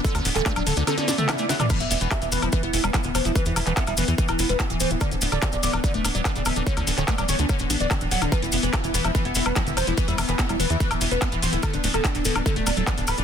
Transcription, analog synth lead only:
X:1
M:4/4
L:1/16
Q:1/4=145
K:Ddor
V:1 name="Analog synth lead"
A D D A D D A D A D D A D D ^F D | B E E B E E B E B E E B E E c E | B E E B E E B E B E E B E E c E | d D D d D D d D d D D d D D e D |
^c D D c D D c D c D D d D D ^f D | B E E B E E B E B E E B E E c E | B E E B E E B E B E E B E E c E | A D D A D D A D A D D A D D B D |]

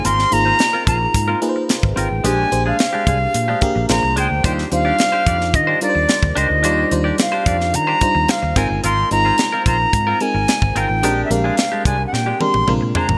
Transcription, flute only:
X:1
M:4/4
L:1/16
Q:1/4=109
K:Eb
V:1 name="Flute"
c'2 b4 b4 z4 g2 | a3 f8- f b2 g2 | g2 f6 e2 d4 e2- | e2 z2 f4 b4 f2 a2 |
c'2 b4 b4 a4 g2- | g3/2 _f/2 =f4 a3/2 _g/2 =g2 c'4 b2 |]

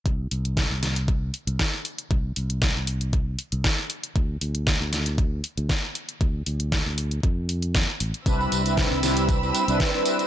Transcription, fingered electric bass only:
X:1
M:4/4
L:1/16
Q:1/4=117
K:Ddor
V:1 name="Fingered electric bass" clef=bass
C,,2 C,,3 C,,4- C,, z C,, z4 | C,,2 C,,3 C,,4- C,, z C,, z4 | D,,2 D,,3 D,,4- D,, z D,, z4 | D,,2 D,,3 D,,3 F,,4- F,, z A,,, z |
C,,2 C,,3 C,,4- C,, z C,, z4 |]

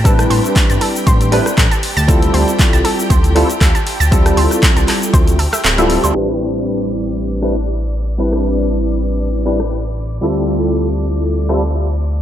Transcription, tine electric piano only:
X:1
M:4/4
L:1/16
Q:"Swing 16ths" 1/4=118
K:Am
V:1 name="Tine electric piano"
[G,CDEB]8- [G,CDEB]2 [G,CDEB] z4 z | [G,CEFA]8- [G,CEFA]2 [G,CEFA] z4 z | [G,CEFA]8- [G,CEFA]2 z3 [G,CEFA]3 | [G,CDEB]8- [G,CDEB]2 [G,CDEB] z4 z |
[G,CDEB]8- [G,CDEB]2 [G,CDEB] z4 z | [G,CEFA]8- [G,CEFA]2 [G,CEFA] z4 z |]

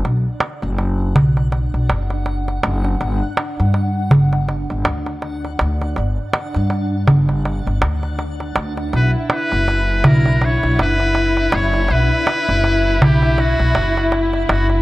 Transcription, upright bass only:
X:1
M:4/4
L:1/16
Q:"Swing 16ths" 1/4=81
K:Bm
V:1 name="Upright bass" clef=bass
B,,, z2 F,,,3 B,,,3 B,,, F,,,4 F,,,2 | G,,, z2 G,,3 G,,,3 G,,, D,,4 D,,2 | G,,, z2 G,,3 G,,,3 G,,, D,,4 D,,2 | B,,, z2 F,,,3 B,,,3 B,,, F,,,4 F,,,2 |
B,,, z2 F,,,3 B,,,3 B,,, F,,,4 F,,,2 |]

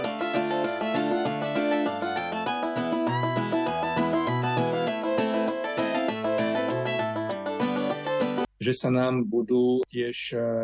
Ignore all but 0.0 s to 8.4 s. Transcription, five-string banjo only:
X:1
M:4/4
L:1/8
Q:"Swing" 1/4=199
K:Am
V:1 name="Five-string banjo"
A, F A, A F A, A F | A, D F A D F A A, | B, E B, E E E E E | B, E B, E E B, E E |
A, E A, E E A E A | A, E A, A E A, A E | G, D B, D G A D B, |]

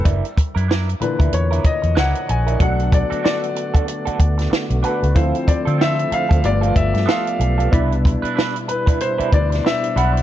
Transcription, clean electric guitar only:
X:1
M:4/4
L:1/16
Q:"Swing 16ths" 1/4=94
K:Bphr
V:1 name="Clean electric guitar"
[DE^A] z2 [DEA] [DEA] z2 [DEA] z [DEA] z2 [DEA] z2 [DEA] | [DFA] z2 [DFA] [DFA] z2 [DFA] z [DFA] z4 [DFA] z | [C=FA] z2 [CFA] [CFA] z2 [CFA] z [B,FA] z2 [B,FA] z2 [B,FA] | [DEB] z2 [DEB] [DEB] z2 [DEB] z [DEB] z4 [DEB] z |]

